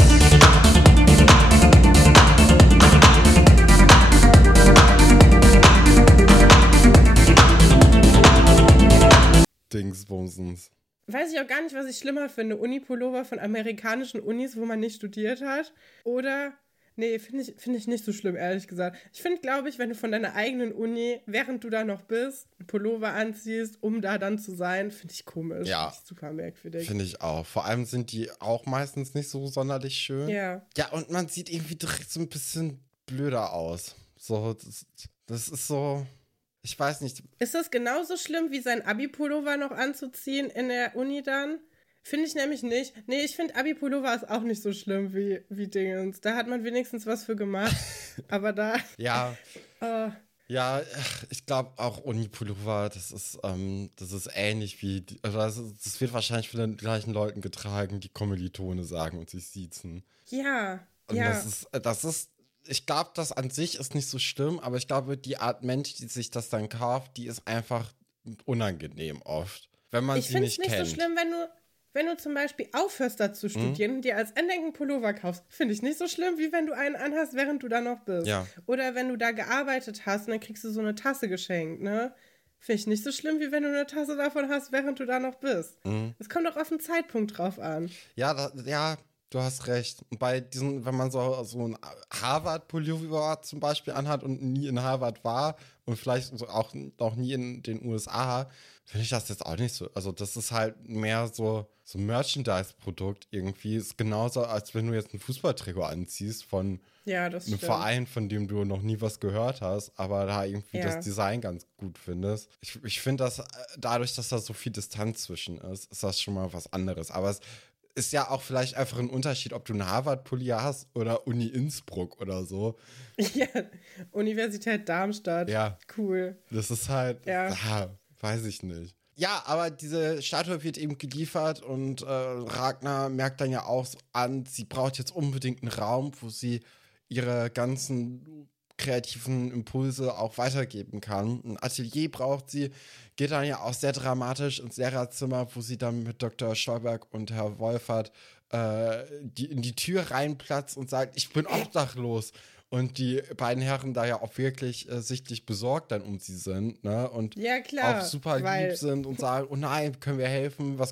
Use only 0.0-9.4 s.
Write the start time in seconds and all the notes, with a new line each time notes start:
0.00 A3 D4 F4 C5 F5
0.10 D4, closed hi-hat
0.20 D2 D3, open hi-hat
0.31 D2 D3, closed hi-hat
0.42 D3, kick, clap, closed hi-hat
0.53 D3, closed hi-hat
0.64 D2 A3, open hi-hat
0.75 D2 F3, closed hi-hat
0.86 D3, kick, closed hi-hat
0.97 D4, closed hi-hat
1.07 D2 D3, open hi-hat, high conga
1.18 D2 D3, closed hi-hat
1.29 D3, kick, clap, closed hi-hat
1.40 D3, closed hi-hat
1.51 D2 A3, open hi-hat
1.62 D2 F3, closed hi-hat
1.73 D3, kick, closed hi-hat
1.84 D4, closed hi-hat, high conga
1.94 D2 D3, open hi-hat
2.05 D2 D3, closed hi-hat
2.16 D3, kick, clap, closed hi-hat
2.27 D3, closed hi-hat
2.38 D2 A3, open hi-hat
2.49 D2 F3, closed hi-hat
2.60 D3, kick, closed hi-hat
2.70 D4, closed hi-hat, high conga
2.81 D2 D3, clap, open hi-hat, high conga
2.92 D2 D3, closed hi-hat
3.03 D3, kick, clap, closed hi-hat
3.14 D3, closed hi-hat
3.25 D2 A3, open hi-hat
3.36 D2 F3, closed hi-hat
3.47 G3 D4 A#4 F5, kick, closed hi-hat
3.57 G4, closed hi-hat
3.68 G1 G3, open hi-hat
3.79 G1 G3, closed hi-hat
3.90 G3, kick, clap, closed hi-hat
4.01 G3, closed hi-hat
4.12 G1 D4, open hi-hat
4.23 G1 A#3, closed hi-hat
4.34 G3, kick, closed hi-hat
4.44 G4, closed hi-hat
4.55 G1 G3, open hi-hat, high conga
4.66 G1 G3, closed hi-hat
4.77 G3, kick, clap, closed hi-hat
4.88 G3, closed hi-hat
4.99 G1 D4, open hi-hat
5.10 G1 A#3, closed hi-hat
5.21 G3, kick, closed hi-hat
5.31 G4, closed hi-hat, high conga
5.42 G1 G3, kick, open hi-hat
5.53 G1 G3, closed hi-hat
5.64 G3, kick, clap, closed hi-hat
5.75 G3, closed hi-hat
5.86 G1 D4, open hi-hat
5.97 G1 A#3, closed hi-hat
6.07 G3, kick, closed hi-hat
6.18 G4, closed hi-hat, high conga
6.29 G1 G3, clap, open hi-hat, high conga
6.40 G1 G3, closed hi-hat
6.51 G3, kick, clap, closed hi-hat
6.62 G3, closed hi-hat
6.73 G1 D4, open hi-hat
6.84 G1 A#3, closed hi-hat
6.94 A2 C4 E4 A4 E5, kick, closed hi-hat
7.05 A3, closed hi-hat
7.16 A1 A2, open hi-hat
7.27 A1 A2, closed hi-hat
7.38 A2, kick, clap, closed hi-hat
7.49 A2, closed hi-hat
7.60 A1 E3, open hi-hat
7.70 A1 C3, closed hi-hat
7.81 A2, kick, closed hi-hat
7.92 A3, closed hi-hat
8.03 A1 A2, open hi-hat, high conga
8.14 A1 A2, closed hi-hat
8.25 A2, kick, clap, closed hi-hat
8.36 A2, closed hi-hat
8.47 A1 E3, open hi-hat
8.57 A1 C3, closed hi-hat
8.68 A2, kick, closed hi-hat
8.79 A3, closed hi-hat, high conga
8.90 A1 A2, open hi-hat
9.01 A1 A2, closed hi-hat
9.12 A2, kick, clap, closed hi-hat
9.23 A2, closed hi-hat
9.34 A1 E3, open hi-hat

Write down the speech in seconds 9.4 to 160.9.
Dingsbumsens. Weiß ich auch gar nicht, was ich schlimmer finde. Unipullover von amerikanischen Unis, wo man nicht studiert hat. Oder Nee, finde ich, find ich nicht so schlimm, ehrlich gesagt. Ich finde, glaube ich, wenn du von deiner eigenen Uni, während du da noch bist, einen Pullover anziehst, um da dann zu sein, finde ich komisch. Ja. Ich super merkwürdig. Finde ich auch. Vor allem sind die auch meistens nicht so sonderlich schön. Ja. Ja, und man sieht irgendwie direkt so ein bisschen blöder aus. So, das, das ist so. Ich weiß nicht. Ist das genauso schlimm, wie sein Abi-Pullover noch anzuziehen in der Uni dann? Finde ich nämlich nicht. Nee, ich finde Abi-Pullover ist auch nicht so schlimm wie, wie Dingens. Da hat man wenigstens was für gemacht. Aber da. ja. Uh. Ja, ich glaube auch Uni-Pullover, das ist, ähm, das ist ähnlich wie, also das, ist, das, wird wahrscheinlich von den gleichen Leuten getragen, die Kommilitone sagen und sich siezen. Ja. Und ja. das ist, das ist, ich glaube, das an sich ist nicht so schlimm, aber ich glaube, die Art Mensch, die sich das dann kauft, die ist einfach unangenehm oft. Wenn man ich sie nicht kennt. Ich finde es nicht so schlimm, wenn du, wenn du zum Beispiel aufhörst, da zu studieren mhm. und dir als Enddenken Pullover kaufst, finde ich nicht so schlimm, wie wenn du einen anhast, während du da noch bist. Ja. Oder wenn du da gearbeitet hast und dann kriegst du so eine Tasse geschenkt, ne? Finde ich nicht so schlimm, wie wenn du eine Tasse davon hast, während du da noch bist. Mhm. Es kommt doch auf den Zeitpunkt drauf an. Ja, da, ja, Du hast recht. Bei diesen, wenn man so, so ein Harvard-Pullover zum Beispiel anhat und nie in Harvard war und vielleicht auch noch nie in den USA, finde ich das jetzt auch nicht so. Also, das ist halt mehr so, so Merchandise-Produkt irgendwie. Ist genauso, als wenn du jetzt ein Fußballtrikot anziehst von ja, einem stimmt. Verein, von dem du noch nie was gehört hast, aber da irgendwie ja. das Design ganz gut findest. Ich, ich finde das, dadurch, dass da so viel Distanz zwischen ist, ist das schon mal was anderes. Aber es ist ja auch vielleicht einfach ein Unterschied, ob du einen Harvard-Pulli hast oder Uni Innsbruck oder so. Ja, Universität Darmstadt. Ja. Cool. Das ist halt, ja. ah, weiß ich nicht. Ja, aber diese Statue wird eben geliefert und äh, Ragnar merkt dann ja auch an, sie braucht jetzt unbedingt einen Raum, wo sie ihre ganzen kreativen Impulse auch weitergeben kann. Ein Atelier braucht sie, geht dann ja auch sehr dramatisch ins Lehrerzimmer, wo sie dann mit Dr. Stolberg und Herr Wolfert äh, die, in die Tür reinplatzt und sagt, ich bin obdachlos. Und die beiden Herren da ja auch wirklich äh, sichtlich besorgt dann um sie sind, ne? Und ja, klar, auch super lieb sind und sagen, oh nein, können wir helfen, was